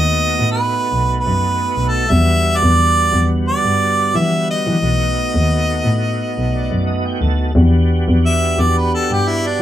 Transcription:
Already playing: D#2 A3 B3 D#4 F#4 D#5
0.40 A2
0.51 B4
0.92 B1
1.20 B4
1.27 F#2
1.76 B1
1.89 A4
2.09 E2 D3 G3 B3 F#4 E5
2.57 D5
2.63 E2
3.13 E2
3.48 D5
3.65 G2
4.14 E3 E5
4.51 D#5
4.67 E3
4.82 B1 A3 B3 D#4 F#4
5.35 D#2
5.85 A2
6.37 B1
6.53 D5
6.71 F#2
6.87 D#5
7.06 G5
7.21 D2 A5
7.55 E2 B3 D4 F#4 G4
8.08 E2
8.26 E5
8.58 E2 D5
8.78 B4
8.95 A4
9.10 G2 G4
9.28 E4
9.47 D4

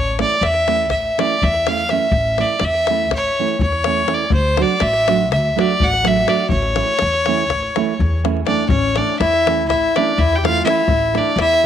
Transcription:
Already playing: A1 C#5
0.19 E3 A3 C#4 E4 D5, davul high
0.41 E2 E5, davul high
0.54 davul high
0.67 E3 A3 C#4 E4, davul high
0.90 A1 E5, davul high, davul low
1.18 E3 A3 C#4 E4 D5, davul high
1.30 davul high
1.42 E2 E5, davul low
1.54 davul high
1.66 E3 A3 C#4 E4 F5, davul high
1.77 davul high
1.89 E3 A3 C#4 E4 E5, davul high
2.11 A1, davul low
2.38 E3 A3 C#4 E4 D5, davul high
2.60 E2, davul high
2.65 E5
2.74 davul high
2.87 E3 A3 C#4 E4, davul high
3.11 A1 C#5, davul high, davul low
3.39 E3 A3 C#4 E4
3.48 davul high
3.59 E2 C#5, davul low
3.72 davul high
3.84 E3 A3 C#4 E4, davul high
3.97 davul high
4.07 E3 A3 C#4 E4, davul high
4.14 D5
4.30 D2 C5, davul low
4.57 F#3 A3 D4 F#4, davul high
4.62 D5
4.80 A1 E5, davul high
4.93 davul high
5.08 F#3 A3 D4 F#4, davul high
5.32 D2 E5, davul high, davul low
5.56 F#3 A3 D4 F#4, davul high
5.61 D5
5.71 davul high
5.80 A1 F#5, davul low
5.93 davul high
6.03 F#3 A3 D4 F#4 E5, davul high
6.16 davul high
6.26 F#3 A3 D4 F#4 D5, davul high
6.49 A1 C#5, davul low
6.62 davul high
6.74 E3 A3 C#4 E4, davul high
6.88 davul high
6.99 E2, davul high
7.13 davul high
7.26 E3 A3 C#4 E4, davul high
7.37 davul high
7.50 A1, davul high, davul low
7.62 davul high
7.76 E3 A3 C#4 E4, davul high
7.99 E2, davul low
8.24 E3 A3 C#4 E4, davul high
8.37 davul high
8.46 E3 A3 C#4 D4 E4 D5, davul high
8.69 A1 C#4 C#5, davul low
8.96 E3 A3 C#4 D4 E4 D5, davul high
9.19 E2 E4 E5, davul high
9.33 davul high
9.46 E3 A3 C#4 E4, davul high
9.68 A1 E4 E5, davul high, davul low
9.96 E3 A3 C#4 D4 E4 D5, davul high
10.09 davul high
10.18 E2 E4 E5, davul low
10.33 G5, davul high
10.38 G4
10.43 E3 A3 C#4 E4 F4 F5, davul high
10.57 davul high
10.64 E3 A3 C#4 E4 E5, davul high
10.70 E4
10.88 A1, davul low
11.13 E3 A3 C#4 E4, davul high
11.17 D4 D5
11.36 E2, davul high
11.40 E4 E5
11.53 davul high

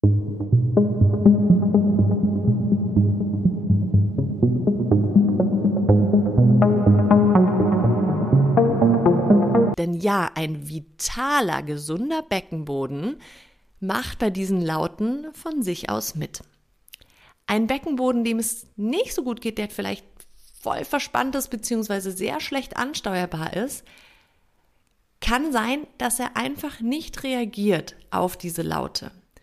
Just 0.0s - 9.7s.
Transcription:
0.04 G#2
0.28 C#3
0.52 B2
0.77 G#3
1.01 G#2
1.26 G#3
1.50 F#3
1.74 G#3
1.99 G#2
2.23 G#3
2.47 B2
2.72 G#3
2.96 G#2
3.20 G#3
3.45 F#3
3.69 G#2
3.94 G#2
4.18 C#3
4.43 B2
4.67 G#3
4.91 G#2
5.16 G#3
5.40 F#3
5.64 G#3
5.89 G#2
6.13 G#3
6.38 B2
6.62 G#3
6.86 G#2
7.11 G#3
7.35 F#3
7.60 G#2
7.84 A#2
8.09 D#3
8.33 C#3
8.57 A#3
8.82 A#2
9.06 F3
9.30 G#3
9.55 A#3

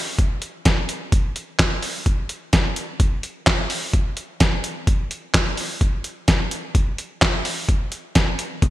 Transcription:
0.19 kick, closed hi-hat
0.42 closed hi-hat
0.65 kick, snare, closed hi-hat
0.89 closed hi-hat
1.12 kick, closed hi-hat
1.36 closed hi-hat
1.59 kick, snare, clap, closed hi-hat
1.82 open hi-hat
2.06 kick, closed hi-hat
2.29 closed hi-hat
2.53 kick, snare, closed hi-hat
2.76 closed hi-hat
3.00 kick, closed hi-hat
3.23 closed hi-hat
3.47 kick, snare, clap, closed hi-hat
3.70 open hi-hat
3.93 kick, closed hi-hat
4.17 closed hi-hat
4.40 kick, snare, closed hi-hat
4.64 closed hi-hat
4.87 kick, closed hi-hat
5.11 closed hi-hat
5.34 kick, snare, clap, closed hi-hat
5.57 open hi-hat
5.81 kick, closed hi-hat
6.04 closed hi-hat
6.28 kick, snare, closed hi-hat
6.51 closed hi-hat
6.75 kick, closed hi-hat
6.98 closed hi-hat
7.22 kick, snare, clap, closed hi-hat
7.45 open hi-hat
7.69 kick, closed hi-hat
7.92 closed hi-hat
8.15 kick, snare, closed hi-hat
8.39 closed hi-hat
8.62 kick, closed hi-hat, high tom

